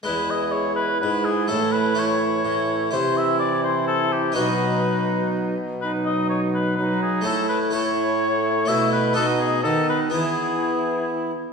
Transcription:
0.03 E2 G#3 E4 B4
0.30 D#5
0.52 C#5
0.76 B4
1.00 G#2 G#3 E4 B4
1.25 G#4
1.48 A2 E3 A3 E4 A4
1.72 B4
1.95 E3 A3 E4
1.99 C#5
2.45 A2
2.91 C3 E3 E4 C5
3.17 E5
3.39 D5
3.64 C5
3.87 A4
4.12 G4
4.32 B2 B3 D#4 F#4 B4
4.36 B2 F#3
5.81 F#3 D#4 B4
6.06 D#5
6.29 C#5
6.54 B4
6.77 F#3 D#4 B4
7.02 G#4
7.21 A2 A3 E4 A4
7.25 A2 A3 E4 A4
7.49 B4
7.71 A3 E4 A4 C#5
7.75 E4
8.65 B2 A3 E4 F#4 E5
8.92 B4
9.13 B2 B3 D#4 E4 F#4 A4
9.18 B3 D#4
9.39 G#4
9.63 D#3 B3 D#4 A4
9.89 B4
10.10 E3 B3 E4 G#4

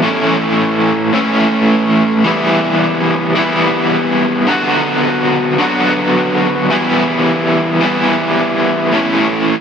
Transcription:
0.02 A2 E3 A3 C#4 E4
1.13 A2 E3 A3 C#4 E4
2.24 E3 G3 B3 E4
3.35 E3 G3 B3 E4
4.47 D3 F#3 B3
4.51 F#4
5.58 D3 F#3 B3 F#4
6.70 E3 G3 B3 E4
7.81 E3 G3 B3 E4
8.92 A2 E3 A3 C#4 E4

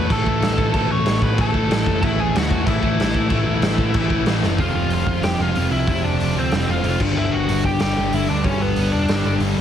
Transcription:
Already playing: A2 E3 A3 B5
0.10 A1 A2 E3 A3 A4 A5, kick, crash
0.24 A1 E3 A3, kick
0.29 A2
0.41 A1 A2 E3, snare, crash
0.45 A3
0.58 A2, kick
0.72 A1 A2 E3 A3 A4, kick, crash
0.77 A5
0.91 A1 C#5 C#6
1.06 A1, snare, crash
1.22 A2 B4 B5, kick
1.38 A1 A2 E3 A3 A4 A5, kick, crash
1.53 A2 E3 A3, kick
1.69 A1 A2 E3, snare, crash
1.73 A3
1.86 F#1, kick
2.01 A1 A2 E3 A3 E4, kick, crash
2.06 E5
2.19 G#4 G#5
2.35 D2 F#4 F#5, snare, crash
2.51 E2, kick
2.66 A1 A2 E3 E4 E5, kick, crash
2.70 A3
2.81 A1 E3 A3, kick
2.85 A2
2.97 A1 A2 E3 A3, snare, crash
3.14 A2, kick
3.28 A1 A2 E3 A3, kick, crash
3.46 A1
3.62 A1, snare, crash
3.78 A2, kick
3.94 A1 A2 E3, kick, crash
3.98 A3
4.09 E3 A3, kick
4.13 A2
4.25 A1 A2 E3, snare, crash
4.29 A3
4.42 F#1, snare
4.58 F1 F2 C3 F4 F5, kick, open hi-hat
4.62 F3
4.74 F1
4.90 F1, open hi-hat
5.05 F1 C3 F3, kick
5.09 F2
5.22 F1 G4 G5, snare, open hi-hat
5.39 F1 F2 C3 F3 F4 F5
5.54 F1 F2 C3, open hi-hat
5.59 F3
5.71 C2 E4 E5
5.86 F1 F2 C3, kick, open hi-hat
5.91 F3
6.04 F1 D4 D5
6.20 F1, open hi-hat
6.36 D2 F2 C3 F3 C5
6.40 C4
6.51 F1, snare, open hi-hat
6.56 C4 C5
6.67 F1 F2 C3 F3 F4 F5
6.83 F1 F2 C3 F3, open hi-hat
6.99 G1 G2 D3 G3, kick, crash
7.17 G1 E4 E5
7.32 G1 F#4 F#5
7.47 G1 G2 D3 G3, open hi-hat
7.64 G1 G4 G5, kick
7.79 G1 G2 D3 G3 G4 G5, snare, open hi-hat
7.94 G1 G2 D3 G3
8.12 G1 E4 E5, open hi-hat
8.26 D2 G2 D3 D4 D5
8.30 G3
8.44 G1 C#4 C#5, kick, open hi-hat
8.61 G1 B3 B4
8.74 G1 G2 D3 G3, open hi-hat
8.92 E1 D4 D5
9.08 G1 G2 D3, snare, open hi-hat
9.12 G3
9.23 G1 D3 G3
9.27 G2
9.40 G1, open hi-hat
9.58 G1

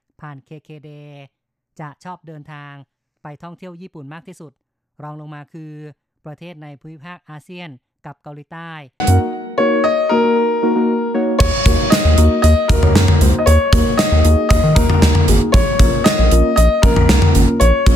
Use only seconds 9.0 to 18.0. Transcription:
Already playing: F#5
9.07 F#2 A#3 D#4 F#4 A#4, closed hi-hat
9.58 A#3 D#4 F#4 A#4 C#5
9.84 D#5
10.09 A#3 D#4 F#4 A#4
10.24 A#3 D#4 F#4 A#4
10.63 A#3 D#4 F#4 A#4
10.75 A#3 D#4 F#4 A#4
11.14 A#3 D#4 F#4 C#5
11.39 D#2 C#5, kick, crash
11.66 D#2 A#3 D#4 F#4 A#4, kick, closed hi-hat
11.90 D#5, snare, closed hi-hat
12.05 D#2
12.18 D#2 A#3 D#4 F#4 A#4, closed hi-hat
12.42 D#2 D#5, closed hi-hat
12.68 D#2 A#3 D#4 F#4 A#4, kick, closed hi-hat
12.82 D#2 A#3 D#4 F#4 C#5, mid tom
12.95 F#2, snare, closed hi-hat
13.08 mid tom
13.21 C#2 A#3 D#4 F#4 C5, closed hi-hat
13.39 D#5
13.46 D#2 C#5, closed hi-hat
13.73 D#2 A#3 D#4 F#4 A#4, kick, closed hi-hat
13.97 D#5, snare, closed hi-hat
14.12 D#2
14.24 D#2 A#3 D#4 F#4 G#4, closed hi-hat
14.49 D#2 D#5, kick, closed hi-hat
14.63 D#3
14.75 D#2 A#3 D#4 F#4 A#4, kick, closed hi-hat
14.89 A#3 D#4 F#4 A#4, mid tom
15.02 D#2, snare, closed hi-hat
15.15 mid tom
15.28 G#1 A#3 D#4 F#4 G#4, closed hi-hat
15.52 A#1 C#5, kick, closed hi-hat
15.79 A#1 A#3 C#4 F4 A#4, kick, closed hi-hat
16.04 D#5, snare, closed hi-hat
16.19 A#1
16.31 A#1 A#3 C#4 F4 A#4, closed hi-hat
16.56 A#1 D#5, closed hi-hat
16.82 A#1 A#3 C#4 F4 A#4, kick, closed hi-hat
16.96 A#1 A#3 C#4 F4 A#4, mid tom
17.09 C#2, snare, closed hi-hat
17.22 mid tom
17.35 G#1 A#3 C#4 F4 A#4, closed hi-hat
17.60 A#1 C#5, closed hi-hat
17.86 A#1 A#3 C#4 F4 A#4, kick, closed hi-hat

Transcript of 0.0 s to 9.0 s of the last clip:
ผ่าน KKD จะชอบเดินทางไปท่องเที่ยวญี่ปุ่นมากที่สุดรองลงมาคือประเทศในภูมิภาคอาเซียนกับเกาหลีใต้